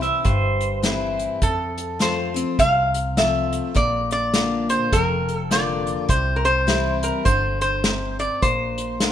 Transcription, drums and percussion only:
0.03 closed hi-hat medium
0.25 kick loud
0.25 closed hi-hat medium
0.61 closed hi-hat medium
0.83 snare loud
0.83 closed hi-hat medium
1.19 closed hi-hat medium
1.42 kick medium
1.42 closed hi-hat medium
1.78 closed hi-hat medium
2.00 snare loud
2.00 closed hi-hat medium
2.36 closed hi-hat medium
2.59 kick medium
2.59 closed hi-hat medium
2.94 closed hi-hat medium
3.17 snare loud
3.17 closed hi-hat medium
3.53 closed hi-hat medium
3.75 kick loud
3.75 closed hi-hat medium
4.11 closed hi-hat medium
4.34 snare loud
4.34 closed hi-hat medium
4.69 closed hi-hat medium
4.92 kick loud
4.92 closed hi-hat medium
5.29 closed hi-hat medium
5.51 snare loud
5.51 closed hi-hat medium
5.87 closed hi-hat medium
6.09 kick loud
6.09 closed hi-hat medium
6.45 closed hi-hat medium
6.68 snare loud
6.68 closed hi-hat medium
7.03 closed hi-hat medium
7.26 kick loud
7.26 closed hi-hat medium
7.61 closed hi-hat medium
7.84 snare loud
7.84 closed hi-hat medium
8.19 closed hi-hat medium
8.42 kick loud
8.42 closed hi-hat medium
8.78 closed hi-hat medium
9.00 snare loud
9.00 closed hi-hat medium

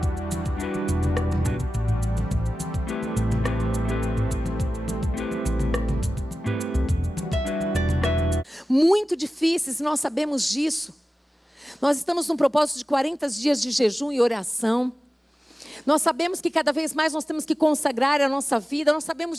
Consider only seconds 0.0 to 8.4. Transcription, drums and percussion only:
0.03 kick loud
0.03 cabasa soft
0.17 cabasa soft
0.31 high conga medium
0.31 cabasa medium
0.46 kick medium
0.46 cabasa soft
0.60 cabasa soft
0.74 high conga medium
0.74 cabasa soft
0.88 cabasa medium
1.03 low conga medium
1.03 cabasa soft
1.17 cross-stick medium
1.17 cabasa soft
1.31 high conga medium
1.31 low conga medium
1.31 cabasa soft
1.45 kick medium
1.45 mid tom medium
1.45 cabasa medium
1.60 kick medium
1.60 cabasa soft
1.74 high conga medium
1.74 cabasa soft
1.88 mid tom medium
1.88 cabasa soft
2.03 cabasa medium
2.17 high conga medium
2.17 cabasa soft
2.31 kick loud
2.31 cabasa soft
2.46 cabasa soft
2.60 high conga medium
2.60 cabasa medium
2.74 kick medium
2.74 cabasa soft
2.89 cabasa soft
3.03 high conga medium
3.03 cabasa soft
3.17 cabasa medium
3.32 low conga medium
3.32 cabasa soft
3.45 cross-stick medium
3.45 cabasa soft
3.60 high conga medium
3.60 cabasa soft
3.74 cabasa medium
3.89 cabasa soft
4.03 high conga medium
4.03 cabasa soft
4.17 mid tom medium
4.17 cabasa soft
4.31 kick medium
4.31 cabasa medium
4.46 high conga medium
4.46 cabasa soft
4.60 kick loud
4.60 cabasa soft
4.74 cabasa soft
4.88 high conga medium
4.88 cabasa medium
5.03 kick medium
5.03 cabasa soft
5.17 cabasa soft
5.31 high conga medium
5.31 cabasa soft
5.46 cabasa medium
5.59 low conga medium
5.59 cabasa soft
5.74 cross-stick medium
5.74 cabasa soft
5.89 high conga medium
5.89 low conga medium
5.89 cabasa soft
6.03 kick medium
6.03 mid tom medium
6.03 cabasa medium
6.17 kick medium
6.17 cabasa soft
6.31 high conga medium
6.31 cabasa soft
6.46 mid tom medium
6.46 cabasa soft
6.61 cabasa medium
6.74 high conga medium
6.74 cabasa soft
6.89 kick loud
6.89 cabasa soft
7.04 cabasa soft
7.17 high conga loud
7.17 cabasa medium
7.32 kick medium
7.32 cabasa soft
7.47 cabasa soft
7.60 high conga medium
7.60 cabasa soft
7.75 cabasa medium
7.89 low conga loud
7.89 cabasa soft
8.03 cross-stick medium
8.03 cabasa soft
8.18 high conga medium
8.18 cabasa soft
8.32 cabasa medium

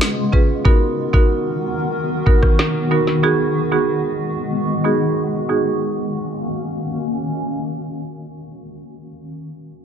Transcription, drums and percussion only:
0.01 snare loud
0.33 kick medium
0.65 kick loud
1.14 kick medium
2.27 kick medium
2.43 kick medium
2.43 cross-stick medium
2.59 snare loud
3.07 snare medium

